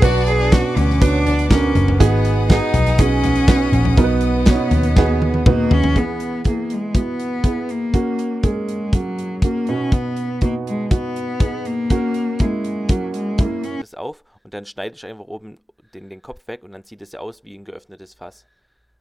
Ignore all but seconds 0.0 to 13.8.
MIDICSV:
0, 0, Header, 1, 7, 480
1, 0, Start_track
1, 0, Tempo, 495050
1, 23, Time_signature, 4, 2, 24, 8
1, 13397, End_track
2, 0, Start_track
2, 0, Title_t, "String section"
2, 0, Program_c, 0, 48
2, 0, Note_on_c, 0, 78, 66
2, 11, Note_on_c, 0, 59, 76
2, 18, Note_on_c, 0, 86, 95
2, 1893, Note_off_c, 0, 78, 0
2, 1918, Note_off_c, 0, 86, 0
2, 1938, Note_on_c, 0, 80, 69
2, 1940, Note_on_c, 0, 87, 91
2, 1941, Note_on_c, 0, 78, 71
2, 3811, Note_off_c, 0, 59, 0
2, 3836, Note_off_c, 0, 80, 0
2, 3856, Note_on_c, 0, 75, 73
2, 3858, Note_on_c, 0, 71, 78
2, 5736, Note_off_c, 0, 78, 0
2, 5736, Note_off_c, 0, 87, 0
2, 5755, Note_off_c, 0, 75, 0
2, 5756, Note_off_c, 0, 71, 0
2, 13397, End_track
3, 0, Start_track
3, 0, Title_t, "Violin section"
3, 0, Program_c, 1, 48
3, 20, Note_on_c, 1, 74, 127
3, 26, Note_on_c, 1, 62, 119
3, 359, Note_off_c, 1, 74, 0
3, 362, Note_off_c, 1, 62, 0
3, 388, Note_on_c, 1, 74, 83
3, 394, Note_on_c, 1, 62, 91
3, 482, Note_off_c, 1, 74, 0
3, 485, Note_off_c, 1, 62, 0
3, 509, Note_on_c, 1, 73, 85
3, 511, Note_on_c, 1, 61, 80
3, 698, Note_off_c, 1, 73, 0
3, 699, Note_off_c, 1, 61, 0
3, 740, Note_on_c, 1, 59, 81
3, 741, Note_on_c, 1, 71, 86
3, 932, Note_off_c, 1, 59, 0
3, 933, Note_off_c, 1, 71, 0
3, 988, Note_on_c, 1, 61, 84
3, 992, Note_on_c, 1, 73, 92
3, 1177, Note_off_c, 1, 61, 0
3, 1179, Note_off_c, 1, 73, 0
3, 1221, Note_on_c, 1, 62, 76
3, 1222, Note_on_c, 1, 74, 80
3, 1413, Note_off_c, 1, 62, 0
3, 1413, Note_off_c, 1, 74, 0
3, 13397, End_track
4, 0, Start_track
4, 0, Title_t, "Upright piano"
4, 0, Program_c, 2, 0
4, 0, Control_c, 2, 64, 127
4, 18, Note_on_c, 2, 47, 69
4, 18, Note_on_c, 2, 59, 95
4, 18, Note_on_c, 2, 62, 91
4, 18, Note_on_c, 2, 66, 86
4, 21, Note_on_c, 2, 71, 110
4, 37, Control_c, 2, 64, 0
4, 229, Control_c, 2, 64, 127
4, 459, Note_off_c, 2, 66, 0
4, 460, Note_off_c, 2, 59, 0
4, 460, Note_off_c, 2, 62, 0
4, 461, Note_off_c, 2, 71, 0
4, 499, Note_on_c, 2, 59, 73
4, 499, Note_on_c, 2, 62, 74
4, 500, Note_on_c, 2, 71, 83
4, 503, Note_on_c, 2, 66, 73
4, 700, Note_off_c, 2, 47, 0
4, 940, Note_off_c, 2, 59, 0
4, 940, Note_off_c, 2, 62, 0
4, 940, Note_off_c, 2, 71, 0
4, 942, Note_off_c, 2, 66, 0
4, 980, Note_on_c, 2, 59, 77
4, 982, Note_on_c, 2, 66, 64
4, 983, Note_on_c, 2, 62, 65
4, 986, Note_on_c, 2, 71, 83
4, 1420, Note_off_c, 2, 59, 0
4, 1421, Note_off_c, 2, 62, 0
4, 1421, Note_off_c, 2, 66, 0
4, 1422, Note_off_c, 2, 71, 0
4, 1460, Note_on_c, 2, 59, 74
4, 1460, Note_on_c, 2, 66, 63
4, 1462, Note_on_c, 2, 50, 68
4, 1464, Note_on_c, 2, 70, 80
4, 1899, Note_off_c, 2, 59, 0
4, 1899, Note_off_c, 2, 66, 0
4, 1900, Note_off_c, 2, 50, 0
4, 1901, Note_off_c, 2, 70, 0
4, 1939, Note_on_c, 2, 63, 90
4, 1940, Note_on_c, 2, 59, 95
4, 1940, Note_on_c, 2, 66, 83
4, 1940, Note_on_c, 2, 68, 120
4, 1942, Note_on_c, 2, 44, 71
4, 1951, Control_c, 2, 64, 0
4, 2103, Control_c, 2, 64, 127
4, 2378, Note_off_c, 2, 63, 0
4, 2379, Note_off_c, 2, 59, 0
4, 2379, Note_off_c, 2, 66, 0
4, 2379, Note_off_c, 2, 68, 0
4, 2421, Note_on_c, 2, 63, 76
4, 2424, Note_on_c, 2, 68, 84
4, 2426, Note_on_c, 2, 59, 76
4, 2429, Note_on_c, 2, 66, 72
4, 2620, Note_off_c, 2, 44, 0
4, 2859, Note_off_c, 2, 63, 0
4, 2861, Note_off_c, 2, 59, 0
4, 2861, Note_off_c, 2, 68, 0
4, 2863, Note_off_c, 2, 66, 0
4, 2903, Note_on_c, 2, 68, 85
4, 2905, Note_on_c, 2, 63, 72
4, 2906, Note_on_c, 2, 59, 71
4, 2906, Note_on_c, 2, 66, 71
4, 3339, Note_off_c, 2, 68, 0
4, 3341, Note_off_c, 2, 59, 0
4, 3341, Note_off_c, 2, 63, 0
4, 3341, Note_off_c, 2, 66, 0
4, 3375, Note_on_c, 2, 63, 64
4, 3377, Note_on_c, 2, 59, 77
4, 3379, Note_on_c, 2, 66, 68
4, 3379, Note_on_c, 2, 71, 78
4, 3815, Note_off_c, 2, 63, 0
4, 3816, Note_off_c, 2, 59, 0
4, 3817, Note_off_c, 2, 66, 0
4, 3817, Note_off_c, 2, 71, 0
4, 3855, Note_on_c, 2, 59, 96
4, 3856, Note_on_c, 2, 70, 86
4, 3857, Note_on_c, 2, 47, 61
4, 3857, Note_on_c, 2, 66, 89
4, 3858, Note_on_c, 2, 63, 95
4, 3869, Control_c, 2, 64, 0
4, 3914, Note_off_c, 2, 70, 0
4, 3914, Note_on_c, 2, 71, 104
4, 4014, Control_c, 2, 64, 127
4, 4295, Note_off_c, 2, 59, 0
4, 4296, Note_off_c, 2, 63, 0
4, 4296, Note_off_c, 2, 66, 0
4, 4324, Note_off_c, 2, 71, 0
4, 4339, Note_on_c, 2, 59, 70
4, 4346, Note_on_c, 2, 61, 55
4, 4346, Note_on_c, 2, 66, 70
4, 4350, Note_on_c, 2, 73, 77
4, 4398, Note_off_c, 2, 61, 0
4, 4404, Note_on_c, 2, 63, 77
4, 4536, Note_off_c, 2, 47, 0
4, 4776, Note_off_c, 2, 59, 0
4, 4780, Note_off_c, 2, 66, 0
4, 4782, Note_off_c, 2, 73, 0
4, 4809, Note_off_c, 2, 63, 0
4, 4824, Note_on_c, 2, 59, 83
4, 4827, Note_on_c, 2, 66, 75
4, 4829, Note_on_c, 2, 63, 81
4, 4829, Note_on_c, 2, 68, 99
4, 5259, Note_off_c, 2, 59, 0
4, 5260, Note_off_c, 2, 66, 0
4, 5261, Note_off_c, 2, 63, 0
4, 5261, Note_off_c, 2, 68, 0
4, 5302, Note_on_c, 2, 71, 96
4, 5303, Note_on_c, 2, 59, 83
4, 5303, Note_on_c, 2, 63, 84
4, 5305, Note_on_c, 2, 66, 80
4, 5738, Note_off_c, 2, 59, 0
4, 5738, Note_off_c, 2, 63, 0
4, 5738, Note_off_c, 2, 71, 0
4, 5739, Note_off_c, 2, 66, 0
4, 5775, Note_on_c, 2, 52, 44
4, 5776, Note_on_c, 2, 64, 64
4, 5778, Note_on_c, 2, 68, 79
4, 5780, Note_on_c, 2, 59, 72
4, 5785, Control_c, 2, 64, 0
4, 5951, Control_c, 2, 64, 127
4, 6215, Note_off_c, 2, 64, 0
4, 6216, Note_off_c, 2, 68, 0
4, 6217, Note_off_c, 2, 59, 0
4, 6263, Note_on_c, 2, 59, 55
4, 6268, Note_on_c, 2, 64, 53
4, 6269, Note_on_c, 2, 68, 63
4, 6455, Note_off_c, 2, 52, 0
4, 6699, Note_off_c, 2, 59, 0
4, 6701, Note_off_c, 2, 64, 0
4, 6702, Note_off_c, 2, 68, 0
4, 6736, Note_on_c, 2, 59, 54
4, 6737, Note_on_c, 2, 64, 51
4, 6738, Note_on_c, 2, 66, 57
4, 7175, Note_off_c, 2, 59, 0
4, 7176, Note_off_c, 2, 64, 0
4, 7176, Note_off_c, 2, 66, 0
4, 7220, Note_on_c, 2, 59, 55
4, 7221, Note_on_c, 2, 64, 54
4, 7224, Note_on_c, 2, 68, 60
4, 7658, Note_off_c, 2, 59, 0
4, 7658, Note_off_c, 2, 64, 0
4, 7660, Note_off_c, 2, 68, 0
4, 7697, Note_on_c, 2, 58, 72
4, 7702, Note_on_c, 2, 61, 72
4, 7703, Note_on_c, 2, 66, 85
4, 7708, Control_c, 2, 64, 0
4, 7867, Control_c, 2, 64, 127
4, 8136, Note_off_c, 2, 58, 0
4, 8139, Note_off_c, 2, 61, 0
4, 8139, Note_off_c, 2, 66, 0
4, 8178, Note_on_c, 2, 61, 56
4, 8179, Note_on_c, 2, 58, 60
4, 8179, Note_on_c, 2, 68, 65
4, 8618, Note_off_c, 2, 58, 0
4, 8618, Note_off_c, 2, 61, 0
4, 8618, Note_off_c, 2, 68, 0
4, 8672, Note_on_c, 2, 58, 55
4, 8674, Note_on_c, 2, 61, 49
4, 8674, Note_on_c, 2, 66, 61
4, 9105, Note_off_c, 2, 58, 0
4, 9106, Note_off_c, 2, 61, 0
4, 9106, Note_off_c, 2, 66, 0
4, 9153, Note_on_c, 2, 58, 60
4, 9154, Note_on_c, 2, 61, 55
4, 9156, Note_on_c, 2, 66, 61
4, 9379, Note_off_c, 2, 66, 0
4, 9386, Note_off_c, 2, 58, 0
4, 9386, Note_off_c, 2, 61, 0
4, 9389, Note_on_c, 2, 63, 53
4, 9391, Control_c, 2, 64, 0
4, 9391, Note_on_c, 2, 59, 62
4, 9392, Note_on_c, 2, 47, 55
4, 9394, Note_on_c, 2, 66, 65
4, 9570, Control_c, 2, 64, 127
4, 10045, Note_off_c, 2, 63, 0
4, 10046, Note_off_c, 2, 59, 0
4, 10047, Note_off_c, 2, 66, 0
4, 10067, Note_off_c, 2, 47, 0
4, 10098, Note_on_c, 2, 66, 68
4, 10099, Note_on_c, 2, 63, 59
4, 10101, Note_on_c, 2, 59, 65
4, 10539, Note_off_c, 2, 66, 0
4, 10540, Note_off_c, 2, 63, 0
4, 10541, Note_off_c, 2, 59, 0
4, 10576, Note_on_c, 2, 59, 58
4, 10578, Note_on_c, 2, 66, 68
4, 10579, Note_on_c, 2, 63, 48
4, 11019, Note_off_c, 2, 59, 0
4, 11020, Note_off_c, 2, 63, 0
4, 11020, Note_off_c, 2, 66, 0
4, 11062, Note_on_c, 2, 59, 54
4, 11062, Note_on_c, 2, 68, 63
4, 11063, Note_on_c, 2, 63, 53
4, 11502, Note_off_c, 2, 59, 0
4, 11502, Note_off_c, 2, 68, 0
4, 11503, Note_off_c, 2, 63, 0
4, 11547, Note_on_c, 2, 58, 81
4, 11548, Note_on_c, 2, 61, 73
4, 11550, Note_on_c, 2, 66, 86
4, 11555, Control_c, 2, 64, 0
4, 11703, Control_c, 2, 64, 127
4, 11985, Note_off_c, 2, 58, 0
4, 11986, Note_off_c, 2, 61, 0
4, 11987, Note_off_c, 2, 66, 0
4, 12030, Note_on_c, 2, 58, 59
4, 12031, Note_on_c, 2, 61, 54
4, 12031, Note_on_c, 2, 64, 69
4, 12467, Note_off_c, 2, 58, 0
4, 12468, Note_off_c, 2, 61, 0
4, 12468, Note_off_c, 2, 64, 0
4, 12502, Note_on_c, 2, 58, 60
4, 12502, Note_on_c, 2, 61, 52
4, 12505, Note_on_c, 2, 66, 66
4, 12944, Note_off_c, 2, 58, 0
4, 12944, Note_off_c, 2, 61, 0
4, 12945, Note_off_c, 2, 66, 0
4, 12989, Note_on_c, 2, 58, 58
4, 12989, Note_on_c, 2, 61, 49
4, 12989, Note_on_c, 2, 64, 64
4, 13397, Note_off_c, 2, 58, 0
4, 13397, Note_off_c, 2, 61, 0
4, 13397, Note_off_c, 2, 64, 0
4, 13397, End_track
5, 0, Start_track
5, 0, Title_t, "Cello"
5, 0, Program_c, 3, 42
5, 36, Note_on_c, 3, 66, 104
5, 261, Note_off_c, 3, 66, 0
5, 267, Note_on_c, 3, 68, 108
5, 506, Note_on_c, 3, 66, 92
5, 521, Note_off_c, 3, 68, 0
5, 754, Note_on_c, 3, 61, 88
5, 769, Note_off_c, 3, 66, 0
5, 992, Note_on_c, 3, 62, 94
5, 1007, Note_off_c, 3, 61, 0
5, 1460, Note_off_c, 3, 62, 0
5, 1465, Note_on_c, 3, 61, 84
5, 1908, Note_off_c, 3, 61, 0
5, 1956, Note_on_c, 3, 59, 91
5, 2394, Note_off_c, 3, 59, 0
5, 2429, Note_on_c, 3, 63, 87
5, 2916, Note_on_c, 3, 61, 100
5, 2930, Note_off_c, 3, 63, 0
5, 3868, Note_on_c, 3, 59, 86
5, 3883, Note_off_c, 3, 61, 0
5, 5300, Note_off_c, 3, 59, 0
5, 5321, Note_on_c, 3, 58, 100
5, 5557, Note_on_c, 3, 61, 119
5, 5571, Note_off_c, 3, 58, 0
5, 5799, Note_on_c, 3, 59, 97
5, 5814, Note_off_c, 3, 61, 0
5, 6266, Note_off_c, 3, 59, 0
5, 6277, Note_on_c, 3, 58, 68
5, 6519, Note_on_c, 3, 56, 74
5, 6534, Note_off_c, 3, 58, 0
5, 6752, Note_on_c, 3, 59, 85
5, 6767, Note_off_c, 3, 56, 0
5, 7470, Note_on_c, 3, 58, 83
5, 7485, Note_off_c, 3, 59, 0
5, 8179, Note_off_c, 3, 58, 0
5, 8185, Note_on_c, 3, 56, 68
5, 8671, Note_on_c, 3, 54, 78
5, 8686, Note_off_c, 3, 56, 0
5, 9134, Note_off_c, 3, 54, 0
5, 9140, Note_on_c, 3, 58, 79
5, 9395, Note_on_c, 3, 61, 81
5, 9410, Note_off_c, 3, 58, 0
5, 9629, Note_on_c, 3, 59, 85
5, 9644, Note_off_c, 3, 61, 0
5, 10105, Note_off_c, 3, 59, 0
5, 10111, Note_on_c, 3, 58, 72
5, 10216, Note_off_c, 3, 58, 0
5, 10354, Note_on_c, 3, 56, 71
5, 10571, Note_off_c, 3, 56, 0
5, 10605, Note_on_c, 3, 59, 88
5, 11314, Note_on_c, 3, 58, 86
5, 11329, Note_off_c, 3, 59, 0
5, 12045, Note_on_c, 3, 56, 70
5, 12060, Note_off_c, 3, 58, 0
5, 12526, Note_on_c, 3, 54, 69
5, 12541, Note_off_c, 3, 56, 0
5, 12746, Note_off_c, 3, 54, 0
5, 12751, Note_on_c, 3, 56, 69
5, 12997, Note_on_c, 3, 58, 69
5, 13011, Note_off_c, 3, 56, 0
5, 13227, Note_on_c, 3, 61, 78
5, 13242, Note_off_c, 3, 58, 0
5, 13397, Note_off_c, 3, 61, 0
5, 13397, End_track
6, 0, Start_track
6, 0, Title_t, "Picked electric bass"
6, 0, Program_c, 4, 34
6, 23, Note_on_c, 4, 35, 119
6, 592, Note_off_c, 4, 35, 0
6, 742, Note_on_c, 4, 38, 86
6, 1661, Note_off_c, 4, 38, 0
6, 1698, Note_on_c, 4, 30, 85
6, 1922, Note_off_c, 4, 30, 0
6, 1946, Note_on_c, 4, 32, 111
6, 2511, Note_off_c, 4, 32, 0
6, 2656, Note_on_c, 4, 35, 90
6, 3576, Note_off_c, 4, 35, 0
6, 3611, Note_on_c, 4, 34, 78
6, 3836, Note_off_c, 4, 34, 0
6, 3852, Note_on_c, 4, 35, 107
6, 4423, Note_off_c, 4, 35, 0
6, 4570, Note_on_c, 4, 39, 86
6, 5492, Note_off_c, 4, 39, 0
6, 5537, Note_on_c, 4, 39, 76
6, 5759, Note_off_c, 4, 39, 0
6, 13397, End_track
7, 0, Start_track
7, 0, Title_t, "Drums"
7, 21, Note_on_c, 9, 42, 81
7, 22, Note_on_c, 9, 36, 103
7, 118, Note_off_c, 9, 42, 0
7, 119, Note_off_c, 9, 36, 0
7, 259, Note_on_c, 9, 42, 65
7, 356, Note_off_c, 9, 42, 0
7, 503, Note_on_c, 9, 42, 86
7, 507, Note_on_c, 9, 36, 96
7, 509, Note_on_c, 9, 38, 106
7, 600, Note_off_c, 9, 42, 0
7, 604, Note_off_c, 9, 36, 0
7, 606, Note_off_c, 9, 38, 0
7, 746, Note_on_c, 9, 43, 72
7, 748, Note_on_c, 9, 42, 79
7, 843, Note_off_c, 9, 43, 0
7, 845, Note_off_c, 9, 42, 0
7, 872, Note_on_c, 9, 38, 38
7, 969, Note_off_c, 9, 38, 0
7, 985, Note_on_c, 9, 36, 113
7, 990, Note_on_c, 9, 42, 100
7, 1082, Note_off_c, 9, 36, 0
7, 1087, Note_off_c, 9, 42, 0
7, 1227, Note_on_c, 9, 42, 67
7, 1227, Note_on_c, 9, 43, 60
7, 1324, Note_off_c, 9, 42, 0
7, 1324, Note_off_c, 9, 43, 0
7, 1347, Note_on_c, 9, 42, 62
7, 1444, Note_off_c, 9, 42, 0
7, 1460, Note_on_c, 9, 36, 106
7, 1462, Note_on_c, 9, 42, 91
7, 1464, Note_on_c, 9, 38, 117
7, 1557, Note_off_c, 9, 36, 0
7, 1559, Note_off_c, 9, 42, 0
7, 1561, Note_off_c, 9, 38, 0
7, 1699, Note_on_c, 9, 42, 71
7, 1703, Note_on_c, 9, 43, 62
7, 1796, Note_off_c, 9, 42, 0
7, 1799, Note_off_c, 9, 43, 0
7, 1826, Note_on_c, 9, 43, 69
7, 1923, Note_off_c, 9, 43, 0
7, 1944, Note_on_c, 9, 36, 98
7, 1947, Note_on_c, 9, 42, 91
7, 2041, Note_off_c, 9, 36, 0
7, 2044, Note_off_c, 9, 42, 0
7, 2179, Note_on_c, 9, 42, 77
7, 2276, Note_off_c, 9, 42, 0
7, 2420, Note_on_c, 9, 42, 78
7, 2422, Note_on_c, 9, 36, 94
7, 2425, Note_on_c, 9, 38, 99
7, 2516, Note_off_c, 9, 42, 0
7, 2519, Note_off_c, 9, 36, 0
7, 2522, Note_off_c, 9, 38, 0
7, 2654, Note_on_c, 9, 43, 75
7, 2657, Note_on_c, 9, 42, 76
7, 2751, Note_off_c, 9, 43, 0
7, 2753, Note_off_c, 9, 42, 0
7, 2778, Note_on_c, 9, 42, 61
7, 2785, Note_on_c, 9, 38, 36
7, 2875, Note_off_c, 9, 42, 0
7, 2882, Note_off_c, 9, 38, 0
7, 2893, Note_on_c, 9, 42, 103
7, 2898, Note_on_c, 9, 36, 111
7, 2990, Note_off_c, 9, 42, 0
7, 2995, Note_off_c, 9, 36, 0
7, 3138, Note_on_c, 9, 42, 70
7, 3138, Note_on_c, 9, 43, 66
7, 3235, Note_off_c, 9, 42, 0
7, 3235, Note_off_c, 9, 43, 0
7, 3253, Note_on_c, 9, 42, 60
7, 3350, Note_off_c, 9, 42, 0
7, 3373, Note_on_c, 9, 36, 112
7, 3374, Note_on_c, 9, 42, 82
7, 3375, Note_on_c, 9, 38, 115
7, 3470, Note_off_c, 9, 36, 0
7, 3471, Note_off_c, 9, 42, 0
7, 3472, Note_off_c, 9, 38, 0
7, 3615, Note_on_c, 9, 42, 73
7, 3618, Note_on_c, 9, 43, 63
7, 3712, Note_off_c, 9, 42, 0
7, 3715, Note_off_c, 9, 43, 0
7, 3734, Note_on_c, 9, 43, 68
7, 3831, Note_off_c, 9, 43, 0
7, 3852, Note_on_c, 9, 42, 81
7, 3854, Note_on_c, 9, 36, 100
7, 3949, Note_off_c, 9, 42, 0
7, 3951, Note_off_c, 9, 36, 0
7, 4079, Note_on_c, 9, 42, 69
7, 4176, Note_off_c, 9, 42, 0
7, 4321, Note_on_c, 9, 42, 87
7, 4326, Note_on_c, 9, 38, 106
7, 4335, Note_on_c, 9, 36, 100
7, 4418, Note_off_c, 9, 42, 0
7, 4423, Note_off_c, 9, 38, 0
7, 4432, Note_off_c, 9, 36, 0
7, 4568, Note_on_c, 9, 43, 68
7, 4570, Note_on_c, 9, 42, 74
7, 4665, Note_off_c, 9, 43, 0
7, 4667, Note_off_c, 9, 42, 0
7, 4686, Note_on_c, 9, 42, 64
7, 4783, Note_off_c, 9, 42, 0
7, 4811, Note_on_c, 9, 38, 60
7, 4815, Note_on_c, 9, 36, 109
7, 4908, Note_off_c, 9, 38, 0
7, 4912, Note_off_c, 9, 36, 0
7, 5058, Note_on_c, 9, 48, 78
7, 5155, Note_off_c, 9, 48, 0
7, 5177, Note_on_c, 9, 48, 66
7, 5274, Note_off_c, 9, 48, 0
7, 5295, Note_on_c, 9, 36, 118
7, 5299, Note_on_c, 9, 47, 87
7, 5392, Note_off_c, 9, 36, 0
7, 5396, Note_off_c, 9, 47, 0
7, 5536, Note_on_c, 9, 43, 100
7, 5633, Note_off_c, 9, 43, 0
7, 5658, Note_on_c, 9, 43, 96
7, 5755, Note_off_c, 9, 43, 0
7, 5777, Note_on_c, 9, 36, 71
7, 5779, Note_on_c, 9, 42, 57
7, 5874, Note_off_c, 9, 36, 0
7, 5876, Note_off_c, 9, 42, 0
7, 6012, Note_on_c, 9, 42, 59
7, 6109, Note_off_c, 9, 42, 0
7, 6248, Note_on_c, 9, 42, 57
7, 6257, Note_on_c, 9, 36, 76
7, 6345, Note_off_c, 9, 42, 0
7, 6354, Note_off_c, 9, 36, 0
7, 6497, Note_on_c, 9, 42, 58
7, 6594, Note_off_c, 9, 42, 0
7, 6735, Note_on_c, 9, 36, 83
7, 6735, Note_on_c, 9, 42, 72
7, 6832, Note_off_c, 9, 36, 0
7, 6832, Note_off_c, 9, 42, 0
7, 6977, Note_on_c, 9, 42, 55
7, 7074, Note_off_c, 9, 42, 0
7, 7212, Note_on_c, 9, 36, 89
7, 7212, Note_on_c, 9, 42, 68
7, 7309, Note_off_c, 9, 36, 0
7, 7309, Note_off_c, 9, 42, 0
7, 7456, Note_on_c, 9, 42, 48
7, 7553, Note_off_c, 9, 42, 0
7, 7696, Note_on_c, 9, 36, 74
7, 7700, Note_on_c, 9, 42, 62
7, 7793, Note_off_c, 9, 36, 0
7, 7797, Note_off_c, 9, 42, 0
7, 7939, Note_on_c, 9, 42, 56
7, 8036, Note_off_c, 9, 42, 0
7, 8176, Note_on_c, 9, 42, 67
7, 8179, Note_on_c, 9, 36, 73
7, 8273, Note_off_c, 9, 42, 0
7, 8276, Note_off_c, 9, 36, 0
7, 8421, Note_on_c, 9, 42, 56
7, 8518, Note_off_c, 9, 42, 0
7, 8657, Note_on_c, 9, 36, 84
7, 8658, Note_on_c, 9, 42, 76
7, 8754, Note_off_c, 9, 36, 0
7, 8755, Note_off_c, 9, 42, 0
7, 8906, Note_on_c, 9, 42, 55
7, 9003, Note_off_c, 9, 42, 0
7, 9135, Note_on_c, 9, 36, 89
7, 9136, Note_on_c, 9, 42, 69
7, 9232, Note_off_c, 9, 36, 0
7, 9233, Note_off_c, 9, 42, 0
7, 9374, Note_on_c, 9, 42, 48
7, 9471, Note_off_c, 9, 42, 0
7, 9619, Note_on_c, 9, 36, 87
7, 9619, Note_on_c, 9, 42, 62
7, 9716, Note_off_c, 9, 36, 0
7, 9716, Note_off_c, 9, 42, 0
7, 9856, Note_on_c, 9, 42, 57
7, 9953, Note_off_c, 9, 42, 0
7, 10095, Note_on_c, 9, 42, 61
7, 10101, Note_on_c, 9, 36, 70
7, 10192, Note_off_c, 9, 42, 0
7, 10198, Note_off_c, 9, 36, 0
7, 10348, Note_on_c, 9, 42, 60
7, 10445, Note_off_c, 9, 42, 0
7, 10578, Note_on_c, 9, 42, 86
7, 10579, Note_on_c, 9, 36, 88
7, 10675, Note_off_c, 9, 42, 0
7, 10676, Note_off_c, 9, 36, 0
7, 10822, Note_on_c, 9, 42, 58
7, 10919, Note_off_c, 9, 42, 0
7, 11053, Note_on_c, 9, 42, 67
7, 11057, Note_on_c, 9, 36, 97
7, 11150, Note_off_c, 9, 42, 0
7, 11154, Note_off_c, 9, 36, 0
7, 11298, Note_on_c, 9, 42, 46
7, 11395, Note_off_c, 9, 42, 0
7, 11539, Note_on_c, 9, 42, 65
7, 11542, Note_on_c, 9, 36, 80
7, 11636, Note_off_c, 9, 42, 0
7, 11638, Note_off_c, 9, 36, 0
7, 11774, Note_on_c, 9, 42, 53
7, 11871, Note_off_c, 9, 42, 0
7, 12013, Note_on_c, 9, 42, 68
7, 12023, Note_on_c, 9, 36, 75
7, 12110, Note_off_c, 9, 42, 0
7, 12120, Note_off_c, 9, 36, 0
7, 12260, Note_on_c, 9, 42, 53
7, 12357, Note_off_c, 9, 42, 0
7, 12496, Note_on_c, 9, 42, 80
7, 12501, Note_on_c, 9, 36, 88
7, 12593, Note_off_c, 9, 42, 0
7, 12598, Note_off_c, 9, 36, 0
7, 12739, Note_on_c, 9, 42, 58
7, 12836, Note_off_c, 9, 42, 0
7, 12974, Note_on_c, 9, 42, 69
7, 12980, Note_on_c, 9, 36, 90
7, 13071, Note_off_c, 9, 42, 0
7, 13077, Note_off_c, 9, 36, 0
7, 13221, Note_on_c, 9, 42, 46
7, 13318, Note_off_c, 9, 42, 0
7, 13397, End_track
0, 0, End_of_file